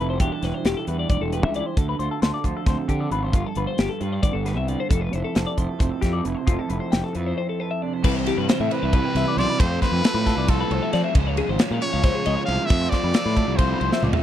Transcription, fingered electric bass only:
0.00 0.20 F1 medium
0.20 0.29 E1 medium
0.43 0.51 E1 medium
0.65 0.73 E1 medium
0.87 1.04 E2 medium
1.10 1.18 E1 medium
1.21 1.43 E1 medium
1.43 1.60 C#2 medium
1.77 1.94 D2 medium
1.99 2.08 D2 medium
2.22 2.30 D2 medium
2.44 2.53 D2 medium
2.66 2.75 D2 medium
2.89 3.06 D3 medium
3.11 3.33 G#1 medium
3.33 3.42 G1 medium
3.56 3.65 G1 medium
3.79 3.87 G1 medium
4.01 4.18 G2 medium
4.23 4.32 G1 medium
4.34 4.58 G1 medium
4.58 4.74 C2 medium
4.91 5.08 F1 medium
5.13 5.22 F1 medium
5.36 5.44 F1 medium
5.58 5.66 F1 medium
5.80 5.89 F1 medium
6.03 6.20 F2 medium
6.25 6.34 F1 medium
6.48 6.56 F1 medium
6.70 6.78 F1 loud
6.93 7.01 F1 medium
7.15 7.32 F2 medium
8.04 8.30 C2 loud
8.37 8.46 G2 medium
8.60 8.68 A2 medium
8.83 8.99 C2 medium
9.15 9.23 C2 loud
9.37 9.45 B1 loud
9.60 9.77 F2 loud
9.92 10.01 F2 loud
10.14 10.31 A2 loud
10.37 10.62 C2 medium
10.71 10.79 C2 medium
10.93 11.01 F3 medium
11.15 11.40 C#2 loud
11.49 11.57 G#1 medium
11.71 11.79 A#2 loud
11.94 12.10 C#2 medium
12.27 12.35 C#2 loud
12.48 12.56 C2 loud
12.70 12.87 F2 loud
13.03 13.12 F2 loud
13.26 13.42 A2 loud
13.48 13.73 C2 medium
13.81 13.89 C2 loud
14.03 14.11 C#2 medium

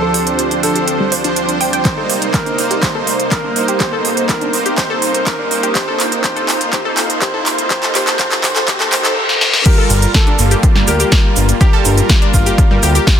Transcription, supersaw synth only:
0.00 0.60 F3 medium
0.00 0.60 D4 medium
0.00 0.60 C5 loud
0.63 1.22 F3 medium
0.63 1.22 D4 medium
0.63 1.22 C5 medium
1.24 1.82 F3 medium
1.24 1.82 D4 medium
1.24 1.82 C5 loud
1.85 2.55 A#3 medium
1.85 2.55 D#4 medium
1.85 2.55 C5 medium
2.58 2.81 A#3 medium
2.58 2.81 D#4 medium
2.58 2.81 C5 medium
2.83 3.53 A#3 medium
2.83 3.53 D#4 medium
2.83 3.53 C5 medium
3.56 3.78 A#3 medium
3.56 3.78 D#4 medium
3.56 3.78 C5 medium
3.80 4.51 A#3 medium
3.80 4.51 D#4 medium
3.80 4.51 C5 medium
4.53 4.76 A#3 medium
4.53 4.76 D#4 medium
4.53 4.76 C5 medium
4.78 5.48 A#3 medium
4.78 5.48 D#4 medium
4.78 5.48 C5 loud
5.51 5.74 A#3 medium
5.51 5.74 D#4 medium
5.51 5.74 C5 medium
5.75 6.22 A#3 medium
5.75 6.22 D#4 medium
5.75 6.22 C5 medium
6.24 6.71 A#3 medium
6.24 6.71 D#4 medium
6.24 6.71 C5 medium
6.73 7.20 A#3 medium
6.73 7.20 D#4 medium
6.73 7.20 C5 loud
7.22 7.69 A#3 medium
7.22 7.69 D#4 medium
7.22 7.69 C5 loud
7.70 7.93 A#3 medium
7.70 7.93 D#4 medium
7.70 7.93 C5 loud
7.95 8.17 A#3 loud
7.95 8.17 D#4 medium
7.95 8.17 C5 loud
8.19 8.42 A#3 medium
8.19 8.42 D#4 medium
8.19 8.42 C5 medium
8.44 8.66 A#3 medium
8.44 8.66 D#4 medium
8.44 8.66 C5 loud
8.68 8.91 A#3 medium
8.68 8.91 D#4 medium
8.68 8.91 C5 loud
8.92 9.15 A#3 loud
8.92 9.15 D#4 medium
8.92 9.15 C5 loud
9.66 10.36 G3 medium
9.66 10.36 F4 medium
9.66 10.36 A#4 loud
10.39 11.58 G3 medium
10.39 11.58 A#3 medium
10.39 11.58 F4 medium
11.61 12.31 G3 medium
11.61 12.31 F4 medium
11.61 12.31 A#4 loud
12.34 13.20 G3 medium
12.34 13.20 F4 medium
12.34 13.20 A#4 medium

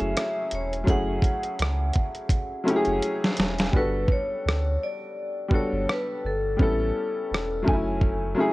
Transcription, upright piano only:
0.00 0.84 F#3 medium
0.00 0.85 A3 medium
0.00 0.87 C#4 medium
0.00 0.88 E4 medium
0.00 0.52 G#4 medium
0.00 0.89 G#5 medium
0.84 1.81 F#3 medium
0.84 1.82 A3 medium
0.84 1.83 C#4 medium
0.88 1.83 E4 medium
0.88 1.84 G#4 medium
2.64 3.36 F#3 medium
2.64 3.36 A3 medium
2.64 3.37 C#4 medium
2.68 3.38 E4 medium
2.68 2.75 G4 medium
2.76 3.42 G#4 loud
3.71 4.68 G3 medium
3.71 4.68 B3 medium
3.71 4.69 D4 medium
3.76 4.70 F#4 medium
3.76 4.71 A4 medium
5.48 6.21 G3 medium
5.48 6.21 B3 medium
5.48 6.22 D4 medium
5.53 6.23 F#4 medium
5.53 6.24 A4 medium
6.56 7.53 G3 medium
6.56 7.54 B3 medium
6.56 7.55 C#4 medium
6.61 7.55 E4 medium
6.61 7.56 A4 loud
7.63 8.23 F#3 medium
7.63 8.24 A3 medium
7.63 8.25 C#4 medium
7.67 7.74 D#4 medium
7.67 8.26 G#5 medium
7.73 8.29 E4 medium
8.35 8.53 F#3 medium
8.35 8.53 A3 medium
8.35 8.53 C#4 medium
8.39 8.53 E4 medium
8.39 8.53 G#4 loud

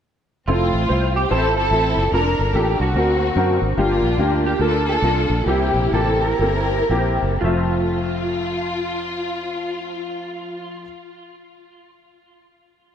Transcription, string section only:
0.49 1.27 A3 medium
0.49 1.27 C4 medium
0.49 1.12 F4 medium
1.16 1.31 G4 medium
1.30 1.55 C4 medium
1.30 1.56 E4 medium
1.30 1.56 A4 loud
1.57 2.09 C4 medium
1.57 2.09 E4 medium
1.57 2.09 A4 loud
2.13 2.91 D4 medium
2.13 2.54 A#4 loud
2.54 2.80 G4 medium
2.80 3.58 A#3 medium
2.80 3.58 C4 medium
2.80 3.62 F#4 medium
3.78 4.57 A#3 medium
3.78 4.57 D4 medium
3.78 4.41 F4 medium
4.45 4.60 G4 medium
4.60 4.86 D4 medium
4.60 4.86 F4 medium
4.60 4.86 A4 medium
4.87 5.43 D4 medium
4.87 5.43 F4 medium
4.87 5.43 A4 medium
5.47 6.36 A#3 medium
5.47 6.21 E4 medium
5.47 5.92 G4 medium
5.92 6.22 A4 medium
6.22 7.19 E4 medium
6.22 7.19 G4 medium
6.22 7.22 A#4 medium
7.43 10.80 F4 medium

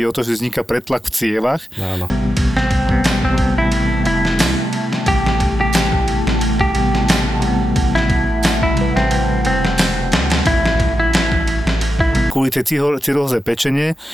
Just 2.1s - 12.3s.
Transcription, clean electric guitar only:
2.57 3.16 C4 loud
3.25 3.54 C4 medium
3.58 4.02 E4 medium
4.07 4.95 E4 medium
5.08 5.54 G4 loud
5.61 6.20 G4 loud
6.61 7.20 G4 medium
7.95 8.55 E4 medium
8.63 8.92 E4 medium
8.96 9.40 C4 medium
9.47 10.34 C4 medium
10.47 10.93 E4 medium
11.00 11.59 E4 medium
12.00 12.30 E4 medium

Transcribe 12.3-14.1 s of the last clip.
Kvôli tej cirhoze pečenie